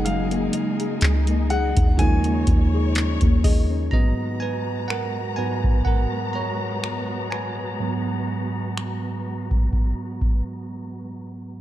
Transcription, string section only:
0.00 3.88 G#3 medium
0.00 3.88 D#4 medium
0.00 1.95 G#4 medium
1.99 3.90 C#5 medium
3.92 11.61 G#3 medium
3.92 11.61 B3 medium
3.92 11.61 F#4 medium
3.92 11.61 A#5 medium

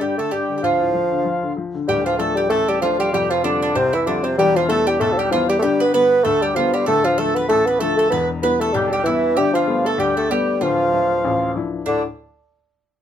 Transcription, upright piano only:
0.01 0.18 G2 medium
0.18 0.31 D3 medium
0.31 0.49 G2 soft
0.50 0.63 D3 medium
0.63 1.84 D2 medium
0.80 0.94 A2 medium
0.94 1.11 F3 soft
1.11 1.25 D3 medium
1.25 1.42 F3 medium
1.43 1.56 D3 medium
1.57 1.74 F3 medium
1.74 1.88 D3 medium
1.88 3.09 D1 medium
1.88 2.19 D2 medium
2.19 2.44 F3 soft
2.19 2.44 A3 soft
2.19 2.45 D4 medium
2.51 2.81 A1 medium
2.82 3.07 F3 soft
2.82 3.07 A3 soft
2.82 3.07 D4 medium
3.13 4.34 F1 medium
3.13 3.43 F2 medium
3.44 3.69 F3 soft
3.44 3.69 G3 soft
3.44 3.69 C4 medium
3.75 4.06 C2 medium
4.06 4.31 F3 medium
4.06 4.32 G3 medium
4.06 4.32 C4 medium
4.38 5.59 E1 medium
4.38 4.68 E2 medium
4.68 4.94 E3 soft
4.68 4.94 G3 soft
4.68 4.94 B3 soft
5.00 5.30 B1 medium
5.31 5.56 E3 medium
5.31 5.56 G3 soft
5.31 5.57 B3 medium
5.63 6.83 G1 medium
5.63 5.93 G2 medium
5.94 6.19 D3 soft
5.94 6.19 G3 soft
5.94 6.19 B3 medium
6.26 6.56 D2 medium
6.56 6.81 D3 medium
6.56 6.81 G3 soft
6.56 6.81 B3 medium
6.88 8.08 D1 medium
6.88 7.18 D2 medium
7.19 7.44 D3 soft
7.19 7.44 F3 soft
7.19 7.44 A3 medium
7.50 7.80 A1 medium
7.81 8.06 D3 medium
7.81 8.06 F3 soft
7.81 8.06 A3 medium
8.12 9.33 E1 medium
8.12 8.42 E2 medium
8.43 8.68 E3 medium
8.43 8.68 G3 soft
8.43 8.69 B3 soft
8.74 9.05 B1 medium
9.05 9.30 E3 soft
9.05 9.31 G3 soft
9.05 9.31 B3 medium
9.36 10.57 G1 medium
9.36 9.67 G2 medium
9.67 9.92 G3 soft
9.67 9.92 A3 soft
9.67 9.93 B3 soft
9.98 10.29 D2 medium
10.30 10.55 G3 soft
10.30 10.55 A3 soft
10.30 10.55 B3 medium
10.61 11.82 D1 medium
10.61 10.91 D2 medium
10.92 11.17 F3 soft
10.92 11.18 D4 soft
10.92 11.18 E5 soft
11.25 11.54 A1 medium
11.56 11.80 F3 soft
11.56 11.81 D4 soft
11.56 11.81 E4 medium
11.87 12.03 D2 soft
11.87 12.04 A2 medium

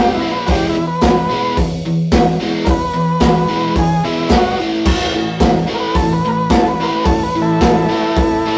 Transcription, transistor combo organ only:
0.00 0.12 G4 medium
0.14 0.31 E4 loud
0.31 0.49 B4 medium
0.46 0.49 F#4 medium
0.51 0.67 G4 medium
0.69 0.86 E4 medium
0.87 1.04 B4 medium
1.02 1.05 A#4 medium
1.07 1.58 B4 loud
2.65 2.68 A#4 medium
2.70 3.75 B4 loud
3.79 4.04 G#4 medium
4.05 4.31 E4 medium
4.32 4.58 F#4 medium
5.74 5.77 A#4 medium
5.80 5.97 B4 medium
5.95 6.14 A4 loud
6.13 6.31 B4 medium
6.28 6.31 A#4 medium
6.32 6.50 B4 loud
6.50 6.69 A4 medium
6.68 6.86 B4 loud
6.83 6.87 A#4 medium
6.88 7.06 B4 loud
7.04 7.23 A4 loud
7.23 7.42 B4 medium
7.42 8.57 E4 medium
7.42 8.57 A4 medium

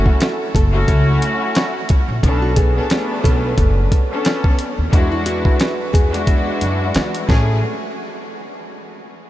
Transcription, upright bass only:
0.55 0.82 F#1 loud
0.88 1.16 C#2 loud
2.08 2.21 A#1 loud
2.23 2.78 B1 loud
3.25 3.52 B1 loud
3.58 3.85 F#1 loud
4.78 4.90 D#2 medium
4.93 5.48 E2 loud
5.94 6.49 E2 loud
6.62 6.89 F#2 loud
6.95 7.23 E3 loud
7.29 7.60 A1 loud

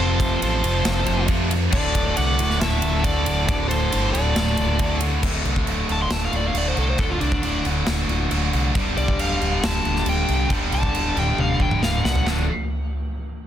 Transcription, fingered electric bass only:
0.00 0.34 F1 loud
0.41 0.60 A1 loud
0.64 0.82 F1 loud
0.85 1.04 F1 medium
1.07 1.26 F1 medium
1.29 1.66 F2 medium
1.73 2.10 D1 loud
2.17 2.35 C2 medium
2.40 2.58 D1 medium
2.62 2.80 D1 medium
2.84 3.02 D1 loud
3.05 3.23 D2 medium
3.27 3.45 D1 medium
3.49 3.86 D1 medium
3.94 4.12 G1 loud
4.15 4.33 D1 loud
4.37 4.55 D1 loud
4.59 4.77 D1 medium
4.80 5.17 D2 medium
5.24 5.38 D1 medium
5.45 5.60 C2 medium
5.67 5.82 D1 medium
5.89 6.04 D1 medium
6.10 6.25 D1 medium
6.33 6.48 D1 medium
6.54 6.69 D1 medium
6.77 6.92 C2 medium
6.99 7.14 D1 medium
7.21 7.36 C2 medium
7.44 7.58 D1 medium
7.65 7.80 D1 medium
7.88 8.02 D1 medium
8.09 8.23 D1 medium
8.32 8.46 D1 medium
8.53 8.68 C2 medium
8.76 8.90 D1 medium
8.97 9.12 C2 medium
9.18 9.33 D1 medium
9.42 9.56 D1 medium
9.63 9.78 D1 medium
9.85 10.00 D1 medium
10.06 10.21 D1 medium
10.29 10.43 C2 medium
10.51 10.65 D1 medium
10.72 10.87 C2 medium
10.95 11.09 D1 medium
11.16 11.31 D1 loud
11.38 11.53 D1 medium
11.60 11.75 D1 medium
11.82 11.97 D1 medium
12.04 12.19 C2 medium
12.26 12.46 D1 medium

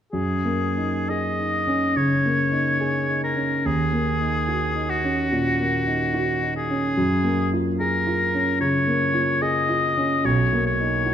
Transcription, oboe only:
0.12 1.11 G#4 soft
1.09 1.98 D#5 soft
1.96 3.23 C#5 soft
3.23 3.68 A#4 soft
3.66 4.92 G#4 soft
4.90 6.56 F#4 soft
6.56 7.50 G#4 soft
7.79 8.57 A#4 soft
8.61 9.43 C#5 soft
9.42 10.27 D#5 soft
10.25 10.66 C#5 soft
10.66 11.13 C#5 soft

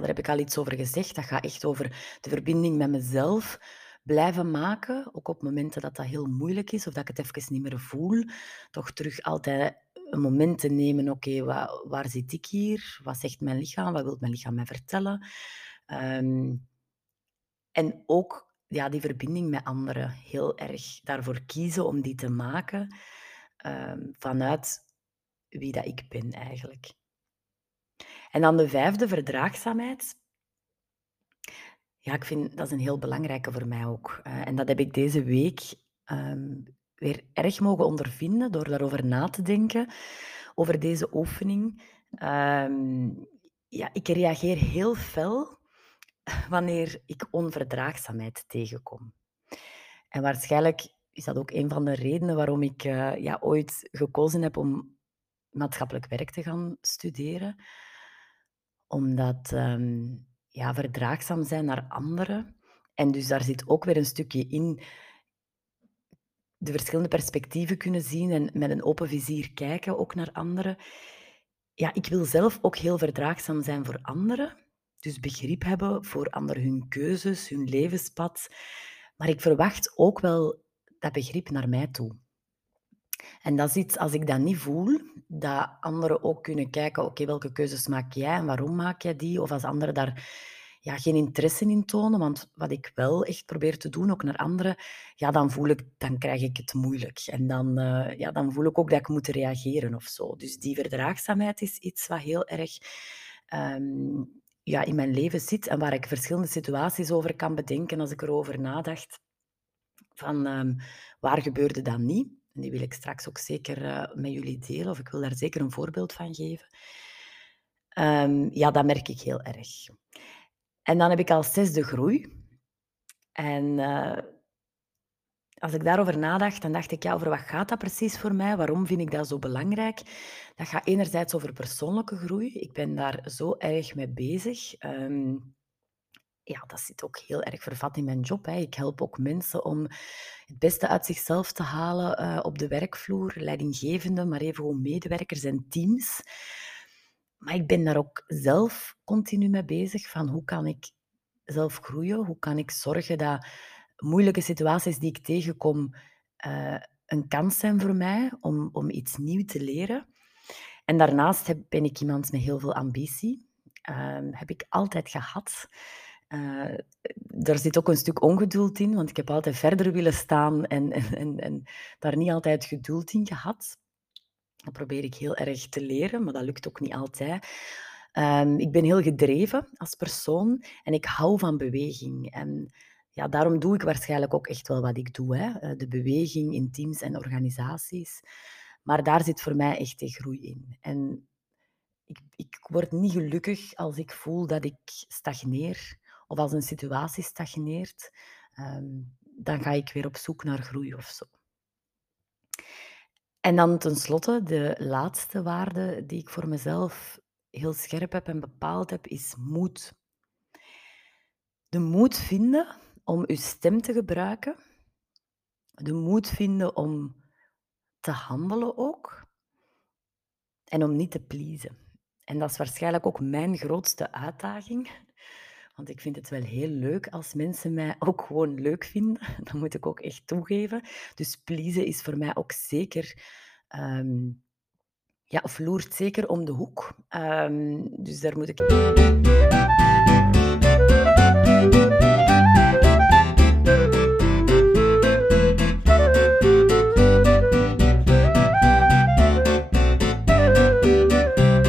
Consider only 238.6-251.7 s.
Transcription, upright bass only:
238.68 238.95 E2 medium
238.96 239.23 D2 medium
239.24 239.50 C2 medium
239.51 239.78 B1 medium
239.78 240.05 A1 medium
240.06 240.33 G1 medium
240.34 240.61 D2 medium
240.61 240.88 C2 medium
240.89 241.15 D2 medium
241.16 241.43 F#2 medium
241.43 241.71 G2 medium
241.72 241.98 A2 medium
241.99 242.26 B2 medium
242.26 242.53 G2 loud
242.54 242.69 C2 medium
242.70 muted upright bass stroke soft
242.82 243.09 D2 medium
243.09 243.36 E2 medium
243.37 243.64 D2 loud
243.65 244.09 C2 medium
244.20 244.64 G1 medium
244.74 245.19 A1 medium
245.30 245.74 E1 medium
245.85 246.30 D2 medium
246.41 246.85 A1 medium
246.96 247.40 G1 medium
247.51 247.75 A1 medium
247.79 248.03 B1 medium
248.06 248.29 C2 medium
248.34 248.58 A1 medium
248.62 248.85 B1 medium
248.89 249.13 C2 medium
249.17 249.61 D2 medium
249.72 249.96 B1 medium
250.00 250.24 A1 medium
250.27 250.72 G1 medium
250.82 251.26 D2 medium
251.37 251.69 C2 medium

